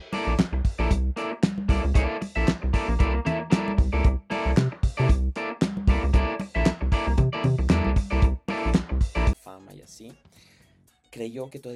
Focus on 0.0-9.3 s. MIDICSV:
0, 0, Header, 1, 5, 480
1, 0, Start_track
1, 0, Tempo, 522648
1, 1795, Time_signature, 4, 2, 24, 8
1, 8571, End_track
2, 0, Start_track
2, 0, Title_t, "Clean electric guitar"
2, 0, Program_c, 0, 27
2, 117, Note_on_c, 0, 58, 78
2, 126, Note_on_c, 0, 64, 73
2, 127, Note_on_c, 0, 69, 81
2, 131, Note_on_c, 0, 74, 94
2, 293, Note_off_c, 0, 58, 0
2, 298, Note_off_c, 0, 64, 0
2, 298, Note_off_c, 0, 69, 0
2, 301, Note_off_c, 0, 74, 0
2, 723, Note_on_c, 0, 74, 81
2, 732, Note_on_c, 0, 69, 83
2, 738, Note_on_c, 0, 64, 78
2, 740, Note_on_c, 0, 58, 65
2, 828, Note_off_c, 0, 58, 0
2, 832, Note_off_c, 0, 64, 0
2, 837, Note_off_c, 0, 69, 0
2, 838, Note_off_c, 0, 74, 0
2, 1069, Note_on_c, 0, 58, 57
2, 1080, Note_on_c, 0, 64, 58
2, 1083, Note_on_c, 0, 69, 60
2, 1086, Note_on_c, 0, 74, 55
2, 1195, Note_off_c, 0, 74, 0
2, 1200, Note_off_c, 0, 69, 0
2, 1209, Note_off_c, 0, 64, 0
2, 1218, Note_off_c, 0, 58, 0
2, 1548, Note_on_c, 0, 58, 60
2, 1557, Note_on_c, 0, 64, 66
2, 1558, Note_on_c, 0, 69, 67
2, 1562, Note_on_c, 0, 74, 72
2, 1675, Note_off_c, 0, 74, 0
2, 1682, Note_off_c, 0, 69, 0
2, 1687, Note_off_c, 0, 64, 0
2, 1697, Note_off_c, 0, 58, 0
2, 1786, Note_on_c, 0, 58, 81
2, 1793, Note_on_c, 0, 64, 79
2, 1798, Note_on_c, 0, 69, 86
2, 1801, Note_on_c, 0, 74, 82
2, 1980, Note_off_c, 0, 58, 0
2, 1983, Note_off_c, 0, 64, 0
2, 1986, Note_off_c, 0, 69, 0
2, 1987, Note_off_c, 0, 74, 0
2, 2165, Note_on_c, 0, 76, 70
2, 2172, Note_on_c, 0, 69, 58
2, 2178, Note_on_c, 0, 64, 58
2, 2181, Note_on_c, 0, 58, 51
2, 2287, Note_off_c, 0, 76, 0
2, 2290, Note_off_c, 0, 69, 0
2, 2294, Note_off_c, 0, 64, 0
2, 2295, Note_off_c, 0, 58, 0
2, 2510, Note_on_c, 0, 58, 87
2, 2513, Note_on_c, 0, 64, 76
2, 2520, Note_on_c, 0, 69, 91
2, 2527, Note_on_c, 0, 74, 86
2, 2639, Note_off_c, 0, 74, 0
2, 2646, Note_off_c, 0, 64, 0
2, 2646, Note_off_c, 0, 69, 0
2, 2691, Note_off_c, 0, 58, 0
2, 2747, Note_on_c, 0, 58, 82
2, 2753, Note_on_c, 0, 64, 76
2, 2758, Note_on_c, 0, 69, 80
2, 2763, Note_on_c, 0, 74, 78
2, 2876, Note_off_c, 0, 74, 0
2, 2881, Note_off_c, 0, 69, 0
2, 2889, Note_off_c, 0, 64, 0
2, 2929, Note_off_c, 0, 58, 0
2, 2986, Note_on_c, 0, 58, 60
2, 2993, Note_on_c, 0, 64, 56
2, 2994, Note_on_c, 0, 69, 61
2, 3000, Note_on_c, 0, 76, 67
2, 3112, Note_off_c, 0, 69, 0
2, 3116, Note_off_c, 0, 76, 0
2, 3119, Note_off_c, 0, 64, 0
2, 3136, Note_off_c, 0, 58, 0
2, 3218, Note_on_c, 0, 58, 94
2, 3228, Note_on_c, 0, 64, 87
2, 3229, Note_on_c, 0, 69, 90
2, 3234, Note_on_c, 0, 74, 87
2, 3405, Note_off_c, 0, 58, 0
2, 3410, Note_off_c, 0, 64, 0
2, 3410, Note_off_c, 0, 69, 0
2, 3412, Note_off_c, 0, 74, 0
2, 3605, Note_on_c, 0, 74, 58
2, 3608, Note_on_c, 0, 69, 60
2, 3616, Note_on_c, 0, 64, 52
2, 3617, Note_on_c, 0, 58, 57
2, 3727, Note_off_c, 0, 74, 0
2, 3729, Note_off_c, 0, 69, 0
2, 3733, Note_off_c, 0, 58, 0
2, 3733, Note_off_c, 0, 64, 0
2, 3951, Note_on_c, 0, 58, 82
2, 3958, Note_on_c, 0, 64, 85
2, 3961, Note_on_c, 0, 69, 86
2, 3968, Note_on_c, 0, 74, 90
2, 4131, Note_off_c, 0, 58, 0
2, 4135, Note_off_c, 0, 64, 0
2, 4136, Note_off_c, 0, 69, 0
2, 4140, Note_off_c, 0, 74, 0
2, 4568, Note_on_c, 0, 74, 83
2, 4574, Note_on_c, 0, 69, 80
2, 4582, Note_on_c, 0, 64, 87
2, 4588, Note_on_c, 0, 58, 72
2, 4671, Note_off_c, 0, 58, 0
2, 4673, Note_off_c, 0, 64, 0
2, 4676, Note_off_c, 0, 69, 0
2, 4680, Note_off_c, 0, 74, 0
2, 4924, Note_on_c, 0, 58, 53
2, 4929, Note_on_c, 0, 64, 52
2, 4934, Note_on_c, 0, 69, 65
2, 4934, Note_on_c, 0, 74, 56
2, 5044, Note_off_c, 0, 74, 0
2, 5053, Note_off_c, 0, 69, 0
2, 5056, Note_off_c, 0, 64, 0
2, 5065, Note_off_c, 0, 58, 0
2, 5405, Note_on_c, 0, 58, 68
2, 5412, Note_on_c, 0, 64, 63
2, 5416, Note_on_c, 0, 69, 57
2, 5419, Note_on_c, 0, 74, 67
2, 5528, Note_off_c, 0, 74, 0
2, 5535, Note_off_c, 0, 69, 0
2, 5543, Note_off_c, 0, 64, 0
2, 5546, Note_off_c, 0, 58, 0
2, 5633, Note_on_c, 0, 58, 80
2, 5638, Note_on_c, 0, 64, 84
2, 5644, Note_on_c, 0, 69, 96
2, 5650, Note_on_c, 0, 74, 88
2, 5812, Note_off_c, 0, 58, 0
2, 5814, Note_off_c, 0, 64, 0
2, 5818, Note_off_c, 0, 69, 0
2, 5821, Note_off_c, 0, 74, 0
2, 6015, Note_on_c, 0, 76, 67
2, 6019, Note_on_c, 0, 69, 59
2, 6023, Note_on_c, 0, 64, 49
2, 6028, Note_on_c, 0, 58, 46
2, 6132, Note_off_c, 0, 76, 0
2, 6134, Note_off_c, 0, 69, 0
2, 6136, Note_off_c, 0, 64, 0
2, 6139, Note_off_c, 0, 58, 0
2, 6356, Note_on_c, 0, 58, 76
2, 6362, Note_on_c, 0, 64, 81
2, 6367, Note_on_c, 0, 69, 81
2, 6372, Note_on_c, 0, 74, 91
2, 6484, Note_off_c, 0, 74, 0
2, 6487, Note_off_c, 0, 69, 0
2, 6493, Note_off_c, 0, 64, 0
2, 6534, Note_off_c, 0, 58, 0
2, 6731, Note_on_c, 0, 74, 82
2, 6739, Note_on_c, 0, 69, 69
2, 6740, Note_on_c, 0, 64, 64
2, 6746, Note_on_c, 0, 58, 66
2, 6825, Note_off_c, 0, 58, 0
2, 6828, Note_off_c, 0, 64, 0
2, 6831, Note_off_c, 0, 69, 0
2, 6836, Note_off_c, 0, 74, 0
2, 7069, Note_on_c, 0, 58, 77
2, 7076, Note_on_c, 0, 64, 85
2, 7080, Note_on_c, 0, 69, 90
2, 7085, Note_on_c, 0, 74, 90
2, 7250, Note_off_c, 0, 58, 0
2, 7253, Note_off_c, 0, 64, 0
2, 7256, Note_off_c, 0, 69, 0
2, 7258, Note_off_c, 0, 74, 0
2, 7444, Note_on_c, 0, 74, 74
2, 7449, Note_on_c, 0, 69, 69
2, 7454, Note_on_c, 0, 64, 58
2, 7460, Note_on_c, 0, 58, 59
2, 7566, Note_off_c, 0, 74, 0
2, 7569, Note_off_c, 0, 69, 0
2, 7571, Note_off_c, 0, 64, 0
2, 7574, Note_off_c, 0, 58, 0
2, 7793, Note_on_c, 0, 58, 80
2, 7801, Note_on_c, 0, 64, 87
2, 7808, Note_on_c, 0, 69, 86
2, 7809, Note_on_c, 0, 74, 87
2, 7971, Note_off_c, 0, 58, 0
2, 7976, Note_off_c, 0, 64, 0
2, 7979, Note_off_c, 0, 69, 0
2, 7980, Note_off_c, 0, 74, 0
2, 8405, Note_on_c, 0, 74, 75
2, 8409, Note_on_c, 0, 69, 81
2, 8414, Note_on_c, 0, 64, 73
2, 8420, Note_on_c, 0, 58, 75
2, 8505, Note_off_c, 0, 58, 0
2, 8509, Note_off_c, 0, 64, 0
2, 8511, Note_off_c, 0, 69, 0
2, 8517, Note_off_c, 0, 74, 0
2, 8571, End_track
3, 0, Start_track
3, 0, Title_t, "Analog synth bass"
3, 0, Program_c, 1, 38
3, 247, Note_on_c, 1, 34, 79
3, 327, Note_off_c, 1, 34, 0
3, 352, Note_on_c, 1, 36, 48
3, 406, Note_off_c, 1, 36, 0
3, 482, Note_on_c, 1, 36, 72
3, 564, Note_off_c, 1, 36, 0
3, 727, Note_on_c, 1, 34, 110
3, 807, Note_off_c, 1, 34, 0
3, 829, Note_on_c, 1, 36, 98
3, 1012, Note_off_c, 1, 36, 0
3, 1550, Note_on_c, 1, 36, 102
3, 1653, Note_off_c, 1, 36, 0
3, 1693, Note_on_c, 1, 37, 100
3, 1771, Note_off_c, 1, 37, 0
3, 1794, Note_on_c, 1, 36, 108
3, 1896, Note_off_c, 1, 36, 0
3, 2171, Note_on_c, 1, 34, 77
3, 2250, Note_off_c, 1, 34, 0
3, 2279, Note_on_c, 1, 36, 50
3, 2332, Note_off_c, 1, 36, 0
3, 2421, Note_on_c, 1, 36, 80
3, 2496, Note_off_c, 1, 36, 0
3, 2649, Note_on_c, 1, 34, 105
3, 2729, Note_off_c, 1, 34, 0
3, 2754, Note_on_c, 1, 36, 82
3, 2935, Note_off_c, 1, 36, 0
3, 3473, Note_on_c, 1, 36, 106
3, 3575, Note_off_c, 1, 36, 0
3, 3613, Note_on_c, 1, 37, 99
3, 3691, Note_off_c, 1, 37, 0
3, 3716, Note_on_c, 1, 36, 119
3, 3817, Note_off_c, 1, 36, 0
3, 4092, Note_on_c, 1, 36, 83
3, 4171, Note_off_c, 1, 36, 0
3, 4199, Note_on_c, 1, 48, 105
3, 4299, Note_off_c, 1, 48, 0
3, 4440, Note_on_c, 1, 48, 49
3, 4492, Note_off_c, 1, 48, 0
3, 4589, Note_on_c, 1, 48, 95
3, 4661, Note_off_c, 1, 48, 0
3, 4678, Note_on_c, 1, 36, 98
3, 4858, Note_off_c, 1, 36, 0
3, 5396, Note_on_c, 1, 36, 94
3, 5497, Note_off_c, 1, 36, 0
3, 5542, Note_on_c, 1, 37, 91
3, 5617, Note_off_c, 1, 37, 0
3, 5638, Note_on_c, 1, 36, 115
3, 5738, Note_off_c, 1, 36, 0
3, 6024, Note_on_c, 1, 34, 97
3, 6098, Note_off_c, 1, 34, 0
3, 6121, Note_on_c, 1, 36, 47
3, 6173, Note_off_c, 1, 36, 0
3, 6262, Note_on_c, 1, 36, 74
3, 6337, Note_off_c, 1, 36, 0
3, 6494, Note_on_c, 1, 36, 84
3, 6572, Note_off_c, 1, 36, 0
3, 6591, Note_on_c, 1, 48, 102
3, 6694, Note_off_c, 1, 48, 0
3, 6841, Note_on_c, 1, 48, 93
3, 6940, Note_off_c, 1, 48, 0
3, 6968, Note_on_c, 1, 36, 76
3, 7048, Note_off_c, 1, 36, 0
3, 7078, Note_on_c, 1, 40, 93
3, 7178, Note_off_c, 1, 40, 0
3, 7220, Note_on_c, 1, 36, 101
3, 7295, Note_off_c, 1, 36, 0
3, 7461, Note_on_c, 1, 36, 100
3, 7536, Note_off_c, 1, 36, 0
3, 7552, Note_on_c, 1, 36, 117
3, 7654, Note_off_c, 1, 36, 0
3, 7948, Note_on_c, 1, 34, 78
3, 8020, Note_off_c, 1, 34, 0
3, 8055, Note_on_c, 1, 36, 53
3, 8104, Note_off_c, 1, 36, 0
3, 8187, Note_on_c, 1, 36, 83
3, 8259, Note_off_c, 1, 36, 0
3, 8416, Note_on_c, 1, 34, 103
3, 8493, Note_off_c, 1, 34, 0
3, 8512, Note_on_c, 1, 36, 86
3, 8571, Note_off_c, 1, 36, 0
3, 8571, End_track
4, 0, Start_track
4, 0, Title_t, "Muted clean electric guitar strokes"
4, 358, Note_on_c, 9, 29, 32
4, 450, Note_off_c, 9, 29, 0
4, 485, Note_on_c, 9, 29, 50
4, 577, Note_off_c, 9, 29, 0
4, 839, Note_on_c, 9, 29, 35
4, 931, Note_off_c, 9, 29, 0
4, 1206, Note_on_c, 9, 29, 48
4, 1298, Note_off_c, 9, 29, 0
4, 1317, Note_on_c, 9, 29, 43
4, 1408, Note_off_c, 9, 29, 0
4, 1686, Note_on_c, 9, 29, 40
4, 1778, Note_off_c, 9, 29, 0
4, 2031, Note_on_c, 9, 29, 42
4, 2123, Note_off_c, 9, 29, 0
4, 2408, Note_on_c, 9, 29, 44
4, 2500, Note_off_c, 9, 29, 0
4, 2650, Note_on_c, 9, 29, 47
4, 2742, Note_off_c, 9, 29, 0
4, 2887, Note_on_c, 9, 29, 36
4, 2979, Note_off_c, 9, 29, 0
4, 3120, Note_on_c, 9, 29, 41
4, 3212, Note_off_c, 9, 29, 0
4, 3464, Note_on_c, 9, 29, 37
4, 3556, Note_off_c, 9, 29, 0
4, 4198, Note_on_c, 9, 29, 40
4, 4290, Note_off_c, 9, 29, 0
4, 4335, Note_on_c, 9, 29, 52
4, 4427, Note_off_c, 9, 29, 0
4, 4682, Note_on_c, 9, 29, 34
4, 4774, Note_off_c, 9, 29, 0
4, 5055, Note_on_c, 9, 29, 42
4, 5147, Note_off_c, 9, 29, 0
4, 5167, Note_on_c, 9, 29, 43
4, 5259, Note_off_c, 9, 29, 0
4, 5539, Note_on_c, 9, 29, 47
4, 5631, Note_off_c, 9, 29, 0
4, 5879, Note_on_c, 9, 29, 42
4, 5970, Note_off_c, 9, 29, 0
4, 6254, Note_on_c, 9, 29, 45
4, 6346, Note_off_c, 9, 29, 0
4, 6495, Note_on_c, 9, 29, 54
4, 6587, Note_off_c, 9, 29, 0
4, 6593, Note_on_c, 9, 29, 51
4, 6684, Note_off_c, 9, 29, 0
4, 6836, Note_on_c, 9, 29, 37
4, 6928, Note_off_c, 9, 29, 0
4, 6967, Note_on_c, 9, 29, 47
4, 7059, Note_off_c, 9, 29, 0
4, 7315, Note_on_c, 9, 29, 38
4, 7407, Note_off_c, 9, 29, 0
4, 8035, Note_on_c, 9, 29, 43
4, 8127, Note_off_c, 9, 29, 0
4, 8167, Note_on_c, 9, 29, 49
4, 8259, Note_off_c, 9, 29, 0
4, 8571, End_track
5, 0, Start_track
5, 0, Title_t, "Drums"
5, 116, Note_on_c, 9, 62, 60
5, 120, Note_on_c, 9, 46, 66
5, 208, Note_off_c, 9, 62, 0
5, 212, Note_off_c, 9, 46, 0
5, 356, Note_on_c, 9, 63, 88
5, 363, Note_on_c, 9, 42, 77
5, 364, Note_on_c, 9, 38, 116
5, 364, Note_on_c, 9, 39, 94
5, 448, Note_off_c, 9, 63, 0
5, 454, Note_off_c, 9, 42, 0
5, 456, Note_off_c, 9, 38, 0
5, 456, Note_off_c, 9, 39, 0
5, 594, Note_on_c, 9, 36, 81
5, 596, Note_on_c, 9, 46, 80
5, 686, Note_off_c, 9, 36, 0
5, 688, Note_off_c, 9, 46, 0
5, 833, Note_on_c, 9, 36, 81
5, 835, Note_on_c, 9, 42, 85
5, 838, Note_on_c, 9, 62, 43
5, 925, Note_off_c, 9, 36, 0
5, 927, Note_off_c, 9, 42, 0
5, 930, Note_off_c, 9, 62, 0
5, 1075, Note_on_c, 9, 42, 72
5, 1167, Note_off_c, 9, 42, 0
5, 1316, Note_on_c, 9, 38, 114
5, 1316, Note_on_c, 9, 39, 82
5, 1316, Note_on_c, 9, 42, 92
5, 1317, Note_on_c, 9, 63, 79
5, 1408, Note_off_c, 9, 38, 0
5, 1408, Note_off_c, 9, 39, 0
5, 1408, Note_off_c, 9, 42, 0
5, 1409, Note_off_c, 9, 63, 0
5, 1448, Note_on_c, 9, 63, 68
5, 1540, Note_off_c, 9, 63, 0
5, 1552, Note_on_c, 9, 36, 90
5, 1559, Note_on_c, 9, 46, 66
5, 1644, Note_off_c, 9, 36, 0
5, 1651, Note_off_c, 9, 46, 0
5, 1794, Note_on_c, 9, 36, 100
5, 1794, Note_on_c, 9, 42, 94
5, 1886, Note_off_c, 9, 36, 0
5, 1886, Note_off_c, 9, 42, 0
5, 2036, Note_on_c, 9, 46, 67
5, 2039, Note_on_c, 9, 62, 53
5, 2128, Note_off_c, 9, 46, 0
5, 2131, Note_off_c, 9, 62, 0
5, 2277, Note_on_c, 9, 42, 85
5, 2278, Note_on_c, 9, 38, 108
5, 2278, Note_on_c, 9, 39, 81
5, 2278, Note_on_c, 9, 63, 93
5, 2368, Note_off_c, 9, 42, 0
5, 2370, Note_off_c, 9, 38, 0
5, 2370, Note_off_c, 9, 39, 0
5, 2370, Note_off_c, 9, 63, 0
5, 2514, Note_on_c, 9, 36, 79
5, 2517, Note_on_c, 9, 46, 83
5, 2606, Note_off_c, 9, 36, 0
5, 2609, Note_off_c, 9, 46, 0
5, 2755, Note_on_c, 9, 36, 83
5, 2755, Note_on_c, 9, 42, 83
5, 2762, Note_on_c, 9, 62, 48
5, 2847, Note_off_c, 9, 36, 0
5, 2847, Note_off_c, 9, 42, 0
5, 2854, Note_off_c, 9, 62, 0
5, 2997, Note_on_c, 9, 42, 70
5, 3001, Note_on_c, 9, 64, 87
5, 3089, Note_off_c, 9, 42, 0
5, 3093, Note_off_c, 9, 64, 0
5, 3236, Note_on_c, 9, 38, 120
5, 3236, Note_on_c, 9, 39, 87
5, 3236, Note_on_c, 9, 42, 101
5, 3243, Note_on_c, 9, 63, 77
5, 3328, Note_off_c, 9, 38, 0
5, 3328, Note_off_c, 9, 39, 0
5, 3328, Note_off_c, 9, 42, 0
5, 3334, Note_off_c, 9, 63, 0
5, 3378, Note_on_c, 9, 63, 73
5, 3470, Note_off_c, 9, 63, 0
5, 3475, Note_on_c, 9, 36, 94
5, 3478, Note_on_c, 9, 46, 71
5, 3567, Note_off_c, 9, 36, 0
5, 3570, Note_off_c, 9, 46, 0
5, 3714, Note_on_c, 9, 42, 82
5, 3716, Note_on_c, 9, 36, 106
5, 3805, Note_off_c, 9, 42, 0
5, 3808, Note_off_c, 9, 36, 0
5, 3958, Note_on_c, 9, 46, 70
5, 3964, Note_on_c, 9, 62, 58
5, 4049, Note_off_c, 9, 46, 0
5, 4056, Note_off_c, 9, 62, 0
5, 4198, Note_on_c, 9, 42, 85
5, 4199, Note_on_c, 9, 38, 102
5, 4199, Note_on_c, 9, 39, 90
5, 4206, Note_on_c, 9, 63, 97
5, 4290, Note_off_c, 9, 42, 0
5, 4291, Note_off_c, 9, 38, 0
5, 4291, Note_off_c, 9, 39, 0
5, 4298, Note_off_c, 9, 63, 0
5, 4438, Note_on_c, 9, 36, 87
5, 4442, Note_on_c, 9, 46, 89
5, 4530, Note_off_c, 9, 36, 0
5, 4534, Note_off_c, 9, 46, 0
5, 4678, Note_on_c, 9, 36, 86
5, 4681, Note_on_c, 9, 42, 78
5, 4686, Note_on_c, 9, 62, 42
5, 4769, Note_off_c, 9, 36, 0
5, 4773, Note_off_c, 9, 42, 0
5, 4778, Note_off_c, 9, 62, 0
5, 4919, Note_on_c, 9, 42, 74
5, 5011, Note_off_c, 9, 42, 0
5, 5160, Note_on_c, 9, 38, 103
5, 5160, Note_on_c, 9, 39, 86
5, 5160, Note_on_c, 9, 42, 92
5, 5164, Note_on_c, 9, 63, 75
5, 5252, Note_off_c, 9, 38, 0
5, 5252, Note_off_c, 9, 39, 0
5, 5252, Note_off_c, 9, 42, 0
5, 5256, Note_off_c, 9, 63, 0
5, 5298, Note_on_c, 9, 63, 71
5, 5390, Note_off_c, 9, 63, 0
5, 5395, Note_on_c, 9, 36, 102
5, 5397, Note_on_c, 9, 46, 72
5, 5487, Note_off_c, 9, 36, 0
5, 5489, Note_off_c, 9, 46, 0
5, 5635, Note_on_c, 9, 42, 91
5, 5636, Note_on_c, 9, 36, 102
5, 5643, Note_on_c, 9, 62, 38
5, 5727, Note_off_c, 9, 42, 0
5, 5728, Note_off_c, 9, 36, 0
5, 5735, Note_off_c, 9, 62, 0
5, 5873, Note_on_c, 9, 62, 54
5, 5877, Note_on_c, 9, 46, 64
5, 5965, Note_off_c, 9, 62, 0
5, 5969, Note_off_c, 9, 46, 0
5, 6115, Note_on_c, 9, 42, 82
5, 6116, Note_on_c, 9, 63, 83
5, 6117, Note_on_c, 9, 38, 112
5, 6117, Note_on_c, 9, 39, 97
5, 6207, Note_off_c, 9, 42, 0
5, 6207, Note_off_c, 9, 63, 0
5, 6208, Note_off_c, 9, 38, 0
5, 6208, Note_off_c, 9, 39, 0
5, 6355, Note_on_c, 9, 36, 93
5, 6358, Note_on_c, 9, 46, 85
5, 6446, Note_off_c, 9, 36, 0
5, 6450, Note_off_c, 9, 46, 0
5, 6591, Note_on_c, 9, 42, 81
5, 6594, Note_on_c, 9, 36, 85
5, 6595, Note_on_c, 9, 62, 49
5, 6595, Note_on_c, 9, 64, 55
5, 6683, Note_off_c, 9, 42, 0
5, 6685, Note_off_c, 9, 36, 0
5, 6687, Note_off_c, 9, 62, 0
5, 6687, Note_off_c, 9, 64, 0
5, 6830, Note_on_c, 9, 46, 62
5, 6834, Note_on_c, 9, 64, 85
5, 6921, Note_off_c, 9, 46, 0
5, 6926, Note_off_c, 9, 64, 0
5, 7070, Note_on_c, 9, 38, 109
5, 7070, Note_on_c, 9, 39, 90
5, 7070, Note_on_c, 9, 42, 96
5, 7073, Note_on_c, 9, 63, 77
5, 7162, Note_off_c, 9, 38, 0
5, 7162, Note_off_c, 9, 39, 0
5, 7162, Note_off_c, 9, 42, 0
5, 7164, Note_off_c, 9, 63, 0
5, 7205, Note_on_c, 9, 63, 70
5, 7297, Note_off_c, 9, 63, 0
5, 7313, Note_on_c, 9, 36, 97
5, 7316, Note_on_c, 9, 46, 66
5, 7404, Note_off_c, 9, 36, 0
5, 7408, Note_off_c, 9, 46, 0
5, 7549, Note_on_c, 9, 62, 37
5, 7550, Note_on_c, 9, 42, 89
5, 7553, Note_on_c, 9, 36, 115
5, 7641, Note_off_c, 9, 62, 0
5, 7642, Note_off_c, 9, 42, 0
5, 7645, Note_off_c, 9, 36, 0
5, 7792, Note_on_c, 9, 62, 64
5, 7795, Note_on_c, 9, 46, 71
5, 7883, Note_off_c, 9, 62, 0
5, 7886, Note_off_c, 9, 46, 0
5, 8029, Note_on_c, 9, 63, 93
5, 8031, Note_on_c, 9, 42, 90
5, 8032, Note_on_c, 9, 38, 102
5, 8032, Note_on_c, 9, 39, 82
5, 8121, Note_off_c, 9, 63, 0
5, 8123, Note_off_c, 9, 42, 0
5, 8124, Note_off_c, 9, 38, 0
5, 8124, Note_off_c, 9, 39, 0
5, 8272, Note_on_c, 9, 36, 80
5, 8276, Note_on_c, 9, 46, 81
5, 8364, Note_off_c, 9, 36, 0
5, 8368, Note_off_c, 9, 46, 0
5, 8512, Note_on_c, 9, 62, 47
5, 8513, Note_on_c, 9, 36, 74
5, 8514, Note_on_c, 9, 42, 81
5, 8571, Note_off_c, 9, 36, 0
5, 8571, Note_off_c, 9, 42, 0
5, 8571, Note_off_c, 9, 62, 0
5, 8571, End_track
0, 0, End_of_file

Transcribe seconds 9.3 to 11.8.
fama y así, creyó que todo